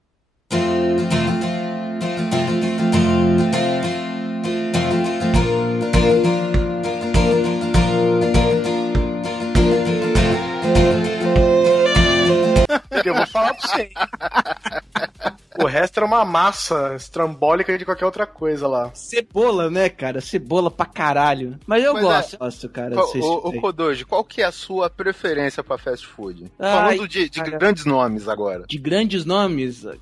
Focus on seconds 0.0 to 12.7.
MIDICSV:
0, 0, Header, 1, 4, 480
1, 0, Start_track
1, 0, Key_signature, -1, "major"
1, 0, Tempo, 602410
1, 413, Time_signature, 4, 2, 24, 8
1, 10083, End_track
2, 0, Start_track
2, 0, Title_t, "Violin"
2, 0, Program_c, 0, 40
2, 7864, Note_on_c, 0, 69, 70
2, 8240, Note_on_c, 0, 70, 65
2, 8252, Note_off_c, 0, 69, 0
2, 8475, Note_on_c, 0, 72, 74
2, 8487, Note_off_c, 0, 70, 0
2, 8708, Note_off_c, 0, 72, 0
2, 8719, Note_on_c, 0, 69, 74
2, 8961, Note_on_c, 0, 72, 83
2, 8973, Note_off_c, 0, 69, 0
2, 9059, Note_off_c, 0, 72, 0
2, 9071, Note_on_c, 0, 72, 88
2, 9447, Note_on_c, 0, 74, 89
2, 9459, Note_off_c, 0, 72, 0
2, 9789, Note_on_c, 0, 72, 88
2, 9801, Note_off_c, 0, 74, 0
2, 10083, Note_off_c, 0, 72, 0
2, 10083, End_track
3, 0, Start_track
3, 0, Title_t, "Twelve-string acoustic guitar"
3, 0, Program_c, 1, 25
3, 403, Note_on_c, 1, 41, 67
3, 410, Note_on_c, 1, 53, 68
3, 412, Note_on_c, 1, 48, 75
3, 415, Note_on_c, 1, 57, 77
3, 415, Note_on_c, 1, 60, 77
3, 419, Note_on_c, 1, 65, 74
3, 770, Note_off_c, 1, 65, 0
3, 778, Note_off_c, 1, 60, 0
3, 779, Note_on_c, 1, 65, 47
3, 780, Note_off_c, 1, 41, 0
3, 783, Note_off_c, 1, 57, 0
3, 784, Note_off_c, 1, 48, 0
3, 784, Note_off_c, 1, 53, 0
3, 787, Note_on_c, 1, 60, 45
3, 793, Note_on_c, 1, 57, 36
3, 797, Note_on_c, 1, 53, 39
3, 876, Note_off_c, 1, 53, 0
3, 880, Note_on_c, 1, 41, 71
3, 881, Note_off_c, 1, 57, 0
3, 882, Note_off_c, 1, 65, 0
3, 883, Note_off_c, 1, 60, 0
3, 885, Note_on_c, 1, 53, 76
3, 887, Note_on_c, 1, 48, 72
3, 890, Note_on_c, 1, 57, 78
3, 892, Note_on_c, 1, 60, 72
3, 892, Note_on_c, 1, 65, 80
3, 1003, Note_off_c, 1, 65, 0
3, 1007, Note_off_c, 1, 60, 0
3, 1012, Note_on_c, 1, 65, 42
3, 1014, Note_off_c, 1, 57, 0
3, 1016, Note_on_c, 1, 60, 38
3, 1018, Note_off_c, 1, 41, 0
3, 1021, Note_off_c, 1, 53, 0
3, 1022, Note_off_c, 1, 48, 0
3, 1023, Note_on_c, 1, 57, 33
3, 1031, Note_on_c, 1, 53, 34
3, 1115, Note_off_c, 1, 53, 0
3, 1120, Note_off_c, 1, 57, 0
3, 1124, Note_off_c, 1, 60, 0
3, 1124, Note_on_c, 1, 53, 54
3, 1127, Note_off_c, 1, 65, 0
3, 1129, Note_on_c, 1, 57, 57
3, 1134, Note_on_c, 1, 60, 55
3, 1141, Note_on_c, 1, 65, 54
3, 1596, Note_off_c, 1, 53, 0
3, 1596, Note_off_c, 1, 57, 0
3, 1599, Note_on_c, 1, 53, 51
3, 1600, Note_off_c, 1, 60, 0
3, 1605, Note_on_c, 1, 57, 55
3, 1610, Note_on_c, 1, 60, 50
3, 1616, Note_off_c, 1, 65, 0
3, 1619, Note_on_c, 1, 65, 53
3, 1719, Note_off_c, 1, 65, 0
3, 1728, Note_on_c, 1, 65, 40
3, 1731, Note_off_c, 1, 60, 0
3, 1734, Note_off_c, 1, 57, 0
3, 1738, Note_off_c, 1, 53, 0
3, 1740, Note_on_c, 1, 60, 41
3, 1743, Note_on_c, 1, 57, 36
3, 1747, Note_on_c, 1, 53, 33
3, 1840, Note_off_c, 1, 53, 0
3, 1843, Note_off_c, 1, 57, 0
3, 1843, Note_off_c, 1, 60, 0
3, 1843, Note_on_c, 1, 41, 65
3, 1845, Note_off_c, 1, 65, 0
3, 1846, Note_on_c, 1, 48, 75
3, 1850, Note_on_c, 1, 53, 65
3, 1852, Note_on_c, 1, 60, 72
3, 1853, Note_on_c, 1, 57, 76
3, 1854, Note_on_c, 1, 65, 74
3, 1961, Note_off_c, 1, 65, 0
3, 1968, Note_off_c, 1, 60, 0
3, 1970, Note_on_c, 1, 65, 53
3, 1976, Note_off_c, 1, 57, 0
3, 1978, Note_on_c, 1, 60, 40
3, 1980, Note_off_c, 1, 41, 0
3, 1981, Note_off_c, 1, 48, 0
3, 1981, Note_off_c, 1, 53, 0
3, 1985, Note_on_c, 1, 57, 41
3, 1990, Note_on_c, 1, 53, 40
3, 2073, Note_off_c, 1, 53, 0
3, 2081, Note_off_c, 1, 57, 0
3, 2083, Note_on_c, 1, 53, 43
3, 2084, Note_off_c, 1, 60, 0
3, 2086, Note_off_c, 1, 65, 0
3, 2090, Note_on_c, 1, 57, 48
3, 2094, Note_on_c, 1, 60, 48
3, 2098, Note_on_c, 1, 65, 52
3, 2205, Note_off_c, 1, 65, 0
3, 2210, Note_off_c, 1, 60, 0
3, 2214, Note_on_c, 1, 65, 45
3, 2216, Note_off_c, 1, 57, 0
3, 2219, Note_on_c, 1, 60, 49
3, 2220, Note_off_c, 1, 53, 0
3, 2225, Note_on_c, 1, 57, 43
3, 2230, Note_on_c, 1, 53, 41
3, 2326, Note_off_c, 1, 57, 0
3, 2327, Note_off_c, 1, 53, 0
3, 2328, Note_off_c, 1, 65, 0
3, 2328, Note_on_c, 1, 41, 77
3, 2330, Note_off_c, 1, 60, 0
3, 2333, Note_on_c, 1, 48, 67
3, 2336, Note_on_c, 1, 53, 63
3, 2336, Note_on_c, 1, 57, 68
3, 2341, Note_on_c, 1, 65, 81
3, 2342, Note_on_c, 1, 60, 72
3, 2685, Note_off_c, 1, 65, 0
3, 2693, Note_off_c, 1, 60, 0
3, 2695, Note_on_c, 1, 65, 54
3, 2697, Note_off_c, 1, 57, 0
3, 2703, Note_off_c, 1, 41, 0
3, 2703, Note_on_c, 1, 60, 48
3, 2704, Note_off_c, 1, 53, 0
3, 2705, Note_off_c, 1, 48, 0
3, 2706, Note_on_c, 1, 57, 41
3, 2714, Note_on_c, 1, 53, 44
3, 2804, Note_off_c, 1, 53, 0
3, 2807, Note_off_c, 1, 57, 0
3, 2807, Note_off_c, 1, 60, 0
3, 2808, Note_off_c, 1, 65, 0
3, 2809, Note_on_c, 1, 41, 75
3, 2812, Note_on_c, 1, 48, 67
3, 2813, Note_on_c, 1, 53, 74
3, 2816, Note_on_c, 1, 57, 73
3, 2817, Note_on_c, 1, 60, 71
3, 2820, Note_on_c, 1, 65, 84
3, 3039, Note_off_c, 1, 53, 0
3, 3048, Note_on_c, 1, 53, 57
3, 3049, Note_off_c, 1, 57, 0
3, 3051, Note_off_c, 1, 41, 0
3, 3052, Note_off_c, 1, 48, 0
3, 3055, Note_off_c, 1, 60, 0
3, 3056, Note_off_c, 1, 65, 0
3, 3058, Note_on_c, 1, 57, 55
3, 3063, Note_on_c, 1, 60, 56
3, 3066, Note_on_c, 1, 65, 57
3, 3530, Note_off_c, 1, 57, 0
3, 3531, Note_off_c, 1, 53, 0
3, 3534, Note_on_c, 1, 53, 47
3, 3536, Note_off_c, 1, 60, 0
3, 3539, Note_on_c, 1, 57, 51
3, 3545, Note_off_c, 1, 65, 0
3, 3545, Note_on_c, 1, 60, 52
3, 3548, Note_on_c, 1, 65, 58
3, 3769, Note_off_c, 1, 53, 0
3, 3770, Note_off_c, 1, 57, 0
3, 3771, Note_off_c, 1, 60, 0
3, 3773, Note_on_c, 1, 41, 76
3, 3774, Note_off_c, 1, 65, 0
3, 3776, Note_on_c, 1, 48, 75
3, 3778, Note_on_c, 1, 53, 80
3, 3779, Note_on_c, 1, 57, 72
3, 3780, Note_on_c, 1, 60, 71
3, 3783, Note_on_c, 1, 65, 75
3, 3900, Note_off_c, 1, 65, 0
3, 3904, Note_off_c, 1, 60, 0
3, 3905, Note_off_c, 1, 41, 0
3, 3906, Note_off_c, 1, 48, 0
3, 3907, Note_off_c, 1, 53, 0
3, 3908, Note_off_c, 1, 57, 0
3, 3909, Note_on_c, 1, 65, 48
3, 3914, Note_on_c, 1, 60, 47
3, 3919, Note_on_c, 1, 57, 43
3, 3924, Note_on_c, 1, 53, 40
3, 4008, Note_off_c, 1, 53, 0
3, 4015, Note_off_c, 1, 65, 0
3, 4017, Note_off_c, 1, 57, 0
3, 4017, Note_off_c, 1, 60, 0
3, 4018, Note_on_c, 1, 53, 51
3, 4027, Note_on_c, 1, 57, 50
3, 4031, Note_on_c, 1, 60, 52
3, 4035, Note_on_c, 1, 65, 58
3, 4136, Note_off_c, 1, 65, 0
3, 4143, Note_off_c, 1, 60, 0
3, 4145, Note_on_c, 1, 65, 51
3, 4147, Note_off_c, 1, 53, 0
3, 4152, Note_off_c, 1, 57, 0
3, 4152, Note_on_c, 1, 60, 52
3, 4161, Note_on_c, 1, 53, 43
3, 4161, Note_on_c, 1, 57, 45
3, 4250, Note_off_c, 1, 53, 0
3, 4253, Note_off_c, 1, 65, 0
3, 4256, Note_off_c, 1, 60, 0
3, 4257, Note_on_c, 1, 46, 67
3, 4259, Note_on_c, 1, 53, 74
3, 4260, Note_off_c, 1, 57, 0
3, 4264, Note_on_c, 1, 58, 74
3, 4270, Note_on_c, 1, 62, 70
3, 4270, Note_on_c, 1, 65, 86
3, 4618, Note_off_c, 1, 65, 0
3, 4626, Note_off_c, 1, 46, 0
3, 4628, Note_off_c, 1, 53, 0
3, 4628, Note_on_c, 1, 65, 46
3, 4629, Note_off_c, 1, 62, 0
3, 4630, Note_off_c, 1, 58, 0
3, 4638, Note_on_c, 1, 62, 44
3, 4642, Note_on_c, 1, 58, 43
3, 4721, Note_off_c, 1, 58, 0
3, 4723, Note_off_c, 1, 62, 0
3, 4726, Note_on_c, 1, 53, 78
3, 4727, Note_off_c, 1, 65, 0
3, 4727, Note_on_c, 1, 46, 77
3, 4730, Note_on_c, 1, 58, 81
3, 4733, Note_on_c, 1, 62, 83
3, 4737, Note_on_c, 1, 65, 81
3, 4845, Note_off_c, 1, 65, 0
3, 4855, Note_on_c, 1, 65, 47
3, 4857, Note_off_c, 1, 62, 0
3, 4861, Note_off_c, 1, 46, 0
3, 4861, Note_off_c, 1, 53, 0
3, 4863, Note_off_c, 1, 58, 0
3, 4866, Note_on_c, 1, 62, 35
3, 4871, Note_on_c, 1, 58, 36
3, 4965, Note_off_c, 1, 58, 0
3, 4967, Note_off_c, 1, 65, 0
3, 4969, Note_on_c, 1, 53, 52
3, 4971, Note_off_c, 1, 62, 0
3, 4975, Note_on_c, 1, 58, 59
3, 4980, Note_on_c, 1, 62, 59
3, 4989, Note_on_c, 1, 65, 54
3, 5442, Note_off_c, 1, 53, 0
3, 5442, Note_off_c, 1, 58, 0
3, 5446, Note_on_c, 1, 53, 46
3, 5448, Note_off_c, 1, 62, 0
3, 5451, Note_on_c, 1, 58, 47
3, 5458, Note_on_c, 1, 62, 53
3, 5459, Note_off_c, 1, 65, 0
3, 5463, Note_on_c, 1, 65, 62
3, 5576, Note_off_c, 1, 65, 0
3, 5580, Note_off_c, 1, 53, 0
3, 5583, Note_off_c, 1, 58, 0
3, 5586, Note_off_c, 1, 62, 0
3, 5586, Note_on_c, 1, 65, 41
3, 5595, Note_on_c, 1, 62, 40
3, 5603, Note_on_c, 1, 58, 32
3, 5688, Note_off_c, 1, 58, 0
3, 5691, Note_off_c, 1, 62, 0
3, 5691, Note_on_c, 1, 46, 68
3, 5692, Note_off_c, 1, 65, 0
3, 5693, Note_on_c, 1, 53, 70
3, 5697, Note_on_c, 1, 58, 69
3, 5700, Note_on_c, 1, 62, 84
3, 5702, Note_on_c, 1, 65, 81
3, 5815, Note_off_c, 1, 65, 0
3, 5823, Note_off_c, 1, 46, 0
3, 5823, Note_off_c, 1, 62, 0
3, 5824, Note_off_c, 1, 53, 0
3, 5824, Note_on_c, 1, 65, 49
3, 5826, Note_off_c, 1, 58, 0
3, 5832, Note_on_c, 1, 62, 47
3, 5841, Note_on_c, 1, 58, 45
3, 5926, Note_off_c, 1, 58, 0
3, 5927, Note_on_c, 1, 53, 52
3, 5932, Note_off_c, 1, 62, 0
3, 5932, Note_off_c, 1, 65, 0
3, 5936, Note_on_c, 1, 58, 47
3, 5941, Note_on_c, 1, 62, 52
3, 5945, Note_on_c, 1, 65, 55
3, 6055, Note_off_c, 1, 65, 0
3, 6061, Note_off_c, 1, 53, 0
3, 6064, Note_off_c, 1, 62, 0
3, 6064, Note_on_c, 1, 65, 50
3, 6065, Note_off_c, 1, 58, 0
3, 6073, Note_on_c, 1, 62, 41
3, 6081, Note_on_c, 1, 58, 43
3, 6165, Note_off_c, 1, 58, 0
3, 6166, Note_off_c, 1, 62, 0
3, 6166, Note_on_c, 1, 46, 66
3, 6169, Note_on_c, 1, 53, 82
3, 6172, Note_off_c, 1, 65, 0
3, 6174, Note_on_c, 1, 58, 75
3, 6176, Note_on_c, 1, 62, 87
3, 6180, Note_on_c, 1, 65, 78
3, 6534, Note_off_c, 1, 65, 0
3, 6540, Note_off_c, 1, 46, 0
3, 6542, Note_off_c, 1, 53, 0
3, 6543, Note_off_c, 1, 62, 0
3, 6544, Note_off_c, 1, 58, 0
3, 6544, Note_on_c, 1, 65, 47
3, 6552, Note_on_c, 1, 62, 46
3, 6562, Note_on_c, 1, 58, 38
3, 6643, Note_off_c, 1, 62, 0
3, 6645, Note_off_c, 1, 58, 0
3, 6646, Note_on_c, 1, 46, 76
3, 6647, Note_off_c, 1, 65, 0
3, 6649, Note_on_c, 1, 53, 71
3, 6652, Note_on_c, 1, 62, 81
3, 6655, Note_on_c, 1, 58, 76
3, 6657, Note_on_c, 1, 65, 79
3, 6764, Note_off_c, 1, 65, 0
3, 6773, Note_off_c, 1, 62, 0
3, 6773, Note_on_c, 1, 65, 36
3, 6780, Note_off_c, 1, 46, 0
3, 6782, Note_off_c, 1, 53, 0
3, 6782, Note_on_c, 1, 62, 37
3, 6783, Note_off_c, 1, 58, 0
3, 6792, Note_on_c, 1, 58, 32
3, 6878, Note_off_c, 1, 58, 0
3, 6883, Note_on_c, 1, 53, 54
3, 6885, Note_off_c, 1, 62, 0
3, 6886, Note_off_c, 1, 65, 0
3, 6888, Note_on_c, 1, 58, 55
3, 6895, Note_on_c, 1, 62, 61
3, 6899, Note_on_c, 1, 65, 69
3, 7356, Note_off_c, 1, 53, 0
3, 7359, Note_off_c, 1, 58, 0
3, 7359, Note_on_c, 1, 53, 47
3, 7363, Note_off_c, 1, 62, 0
3, 7368, Note_on_c, 1, 58, 49
3, 7373, Note_off_c, 1, 65, 0
3, 7373, Note_on_c, 1, 62, 50
3, 7376, Note_on_c, 1, 65, 51
3, 7481, Note_off_c, 1, 65, 0
3, 7490, Note_on_c, 1, 65, 43
3, 7492, Note_off_c, 1, 62, 0
3, 7497, Note_off_c, 1, 53, 0
3, 7501, Note_off_c, 1, 58, 0
3, 7502, Note_on_c, 1, 62, 40
3, 7509, Note_on_c, 1, 58, 32
3, 7604, Note_off_c, 1, 65, 0
3, 7609, Note_off_c, 1, 58, 0
3, 7610, Note_off_c, 1, 62, 0
3, 7611, Note_on_c, 1, 46, 65
3, 7615, Note_on_c, 1, 53, 75
3, 7619, Note_on_c, 1, 58, 78
3, 7620, Note_on_c, 1, 62, 77
3, 7623, Note_on_c, 1, 65, 73
3, 7730, Note_off_c, 1, 65, 0
3, 7740, Note_on_c, 1, 65, 45
3, 7741, Note_off_c, 1, 62, 0
3, 7742, Note_off_c, 1, 46, 0
3, 7745, Note_off_c, 1, 53, 0
3, 7746, Note_off_c, 1, 58, 0
3, 7751, Note_on_c, 1, 62, 44
3, 7758, Note_on_c, 1, 58, 41
3, 7849, Note_off_c, 1, 65, 0
3, 7850, Note_off_c, 1, 58, 0
3, 7850, Note_on_c, 1, 53, 51
3, 7854, Note_off_c, 1, 62, 0
3, 7859, Note_on_c, 1, 58, 55
3, 7865, Note_on_c, 1, 62, 45
3, 7868, Note_on_c, 1, 65, 52
3, 7973, Note_off_c, 1, 65, 0
3, 7982, Note_off_c, 1, 53, 0
3, 7982, Note_on_c, 1, 65, 51
3, 7986, Note_off_c, 1, 62, 0
3, 7987, Note_off_c, 1, 58, 0
3, 7995, Note_on_c, 1, 62, 45
3, 8002, Note_on_c, 1, 58, 37
3, 8088, Note_on_c, 1, 41, 66
3, 8090, Note_off_c, 1, 65, 0
3, 8095, Note_off_c, 1, 58, 0
3, 8095, Note_on_c, 1, 48, 75
3, 8095, Note_on_c, 1, 53, 70
3, 8097, Note_off_c, 1, 62, 0
3, 8098, Note_on_c, 1, 57, 73
3, 8100, Note_on_c, 1, 60, 69
3, 8101, Note_on_c, 1, 65, 80
3, 8210, Note_off_c, 1, 65, 0
3, 8218, Note_off_c, 1, 60, 0
3, 8219, Note_on_c, 1, 65, 41
3, 8221, Note_off_c, 1, 41, 0
3, 8224, Note_off_c, 1, 48, 0
3, 8225, Note_off_c, 1, 53, 0
3, 8226, Note_off_c, 1, 57, 0
3, 8227, Note_on_c, 1, 60, 42
3, 8239, Note_on_c, 1, 53, 35
3, 8453, Note_off_c, 1, 65, 0
3, 8462, Note_off_c, 1, 60, 0
3, 8462, Note_on_c, 1, 65, 45
3, 8470, Note_off_c, 1, 53, 0
3, 8471, Note_on_c, 1, 60, 45
3, 8477, Note_on_c, 1, 57, 43
3, 8483, Note_on_c, 1, 53, 35
3, 8562, Note_off_c, 1, 53, 0
3, 8563, Note_off_c, 1, 57, 0
3, 8564, Note_on_c, 1, 41, 59
3, 8567, Note_off_c, 1, 65, 0
3, 8568, Note_off_c, 1, 60, 0
3, 8570, Note_on_c, 1, 48, 71
3, 8571, Note_on_c, 1, 53, 74
3, 8572, Note_on_c, 1, 57, 68
3, 8577, Note_on_c, 1, 65, 74
3, 8578, Note_on_c, 1, 60, 67
3, 8680, Note_off_c, 1, 65, 0
3, 8686, Note_off_c, 1, 60, 0
3, 8689, Note_on_c, 1, 65, 36
3, 8695, Note_off_c, 1, 53, 0
3, 8695, Note_off_c, 1, 57, 0
3, 8696, Note_on_c, 1, 60, 36
3, 8699, Note_off_c, 1, 41, 0
3, 8702, Note_off_c, 1, 48, 0
3, 8704, Note_on_c, 1, 53, 33
3, 8705, Note_on_c, 1, 57, 30
3, 8788, Note_off_c, 1, 53, 0
3, 8791, Note_off_c, 1, 57, 0
3, 8797, Note_off_c, 1, 60, 0
3, 8797, Note_on_c, 1, 53, 53
3, 8801, Note_on_c, 1, 57, 61
3, 8803, Note_off_c, 1, 65, 0
3, 8806, Note_on_c, 1, 60, 47
3, 8812, Note_on_c, 1, 65, 54
3, 8918, Note_off_c, 1, 65, 0
3, 8922, Note_off_c, 1, 60, 0
3, 8928, Note_on_c, 1, 65, 43
3, 8932, Note_off_c, 1, 57, 0
3, 8932, Note_on_c, 1, 60, 43
3, 8935, Note_off_c, 1, 53, 0
3, 8941, Note_on_c, 1, 57, 39
3, 8945, Note_on_c, 1, 53, 34
3, 9268, Note_off_c, 1, 53, 0
3, 9271, Note_off_c, 1, 57, 0
3, 9277, Note_on_c, 1, 53, 43
3, 9281, Note_off_c, 1, 60, 0
3, 9281, Note_on_c, 1, 57, 46
3, 9282, Note_off_c, 1, 65, 0
3, 9290, Note_on_c, 1, 60, 50
3, 9294, Note_on_c, 1, 65, 60
3, 9515, Note_off_c, 1, 53, 0
3, 9517, Note_off_c, 1, 57, 0
3, 9520, Note_off_c, 1, 60, 0
3, 9520, Note_off_c, 1, 65, 0
3, 9520, Note_on_c, 1, 41, 72
3, 9521, Note_on_c, 1, 48, 65
3, 9525, Note_on_c, 1, 53, 63
3, 9527, Note_on_c, 1, 57, 71
3, 9530, Note_on_c, 1, 60, 71
3, 9530, Note_on_c, 1, 65, 64
3, 9751, Note_off_c, 1, 53, 0
3, 9759, Note_off_c, 1, 57, 0
3, 9760, Note_on_c, 1, 53, 49
3, 9762, Note_off_c, 1, 60, 0
3, 9764, Note_off_c, 1, 41, 0
3, 9765, Note_off_c, 1, 48, 0
3, 9769, Note_off_c, 1, 65, 0
3, 9769, Note_on_c, 1, 57, 52
3, 9772, Note_on_c, 1, 60, 53
3, 9779, Note_on_c, 1, 65, 52
3, 9892, Note_off_c, 1, 65, 0
3, 9897, Note_off_c, 1, 53, 0
3, 9899, Note_off_c, 1, 60, 0
3, 9901, Note_off_c, 1, 57, 0
3, 9901, Note_on_c, 1, 65, 44
3, 9909, Note_on_c, 1, 60, 42
3, 9913, Note_on_c, 1, 57, 38
3, 9918, Note_on_c, 1, 53, 38
3, 10002, Note_off_c, 1, 53, 0
3, 10004, Note_off_c, 1, 57, 0
3, 10005, Note_off_c, 1, 60, 0
3, 10005, Note_on_c, 1, 41, 64
3, 10007, Note_on_c, 1, 48, 69
3, 10009, Note_off_c, 1, 65, 0
3, 10012, Note_on_c, 1, 53, 71
3, 10014, Note_on_c, 1, 57, 80
3, 10015, Note_on_c, 1, 60, 76
3, 10018, Note_on_c, 1, 65, 78
3, 10083, Note_off_c, 1, 41, 0
3, 10083, Note_off_c, 1, 48, 0
3, 10083, Note_off_c, 1, 53, 0
3, 10083, Note_off_c, 1, 57, 0
3, 10083, Note_off_c, 1, 60, 0
3, 10083, Note_off_c, 1, 65, 0
3, 10083, End_track
4, 0, Start_track
4, 0, Title_t, "Drums"
4, 4253, Note_on_c, 9, 36, 83
4, 4332, Note_off_c, 9, 36, 0
4, 4732, Note_on_c, 9, 36, 89
4, 4811, Note_off_c, 9, 36, 0
4, 5213, Note_on_c, 9, 36, 86
4, 5293, Note_off_c, 9, 36, 0
4, 5691, Note_on_c, 9, 36, 93
4, 5771, Note_off_c, 9, 36, 0
4, 6170, Note_on_c, 9, 36, 90
4, 6250, Note_off_c, 9, 36, 0
4, 6648, Note_on_c, 9, 36, 88
4, 6728, Note_off_c, 9, 36, 0
4, 7130, Note_on_c, 9, 36, 82
4, 7210, Note_off_c, 9, 36, 0
4, 7610, Note_on_c, 9, 36, 99
4, 7690, Note_off_c, 9, 36, 0
4, 8090, Note_on_c, 9, 36, 84
4, 8090, Note_on_c, 9, 49, 76
4, 8169, Note_off_c, 9, 36, 0
4, 8170, Note_off_c, 9, 49, 0
4, 8568, Note_on_c, 9, 36, 84
4, 8648, Note_off_c, 9, 36, 0
4, 9050, Note_on_c, 9, 36, 90
4, 9130, Note_off_c, 9, 36, 0
4, 9530, Note_on_c, 9, 36, 90
4, 9610, Note_off_c, 9, 36, 0
4, 10008, Note_on_c, 9, 36, 90
4, 10083, Note_off_c, 9, 36, 0
4, 10083, End_track
0, 0, End_of_file